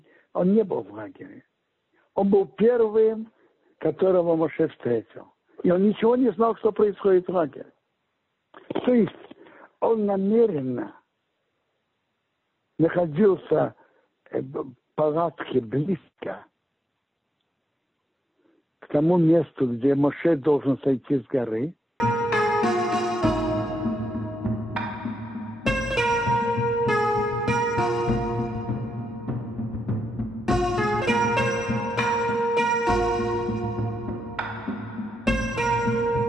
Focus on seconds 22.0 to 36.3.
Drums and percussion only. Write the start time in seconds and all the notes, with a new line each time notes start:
22.02 taiko low-mid, taiko high
22.18 taiko high
22.32 taiko rim, taiko high
22.48 taiko high
22.63 taiko high
22.78 taiko high
22.93 taiko high
23.09 taiko high
23.23 taiko, taiko mid, taiko high
23.40 taiko high
23.54 taiko mid, taiko high
23.69 taiko mid, taiko high
23.85 taiko mid, taiko high
24.00 taiko mid, taiko high
24.15 taiko mid, taiko high
24.29 taiko high
24.45 taiko mid, taiko high
24.59 taiko high
24.75 taiko rim, taiko high
24.91 taiko high
25.05 taiko high
25.20 taiko high
25.35 taiko high
25.50 taiko high
25.66 taiko, taiko low-mid, taiko high
25.81 taiko low-mid, taiko high
25.97 taiko low-mid
26.11 taiko low-mid, taiko high
26.27 taiko low-mid, taiko high
26.42 taiko high
26.57 taiko low-mid, taiko high
26.72 taiko high
26.87 taiko low-mid, taiko high
27.03 taiko high
27.17 taiko low-mid, taiko high
27.32 taiko low-mid, taiko high
27.48 taiko low-mid, taiko high
27.63 taiko high
27.77 taiko low-mid, taiko high
27.93 taiko high
28.07 taiko, taiko low-mid, taiko mid, taiko high
28.24 taiko high
28.38 taiko low-mid, taiko mid, taiko high
28.53 taiko low-mid, taiko mid, taiko high
28.68 taiko low-mid, taiko mid, taiko high
28.83 taiko high
28.98 taiko high
29.14 taiko high
29.28 taiko low-mid, taiko mid, taiko high
29.43 taiko high
29.58 taiko low-mid, taiko mid, taiko high
29.73 taiko low-mid, taiko mid, taiko high
29.88 taiko low-mid, taiko mid, taiko high
30.04 taiko high
30.19 taiko, taiko high
30.34 taiko high
30.48 taiko, taiko low-mid, taiko high
30.63 taiko high
30.79 taiko low-mid, taiko high
30.93 taiko low-mid, taiko high
31.09 taiko low-mid, taiko high
31.24 taiko low-mid, taiko high
31.39 taiko low-mid, taiko high
31.55 taiko high
31.69 taiko low-mid, taiko high
31.84 taiko high
31.99 taiko rim, taiko high
32.14 taiko high
32.29 taiko high
32.44 taiko high
32.59 taiko high
32.74 taiko high
32.89 taiko, taiko mid, taiko high
33.04 taiko high
33.19 taiko mid, taiko high
33.33 taiko mid, taiko high
33.48 taiko mid, taiko high
33.63 taiko mid, taiko high
33.78 taiko mid, taiko high
33.93 taiko high
34.08 taiko mid, taiko high
34.23 taiko high
34.39 taiko rim
34.53 taiko high
34.68 taiko high
34.84 taiko high
34.98 taiko high
35.13 taiko high
35.26 taiko, taiko low-mid, taiko high
35.41 taiko low-mid, taiko high
35.56 taiko low-mid, taiko high
35.71 taiko low-mid, taiko high
35.86 taiko low-mid, taiko high
36.01 taiko high
36.15 taiko low-mid, taiko high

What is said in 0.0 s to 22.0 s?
он не был в лагере. Он был первым, которого Моше встретил. И он ничего не знал, что происходит в лагере. То есть он намеренно находился в палатке близко к тому месту, где Моше должен сойти с горы,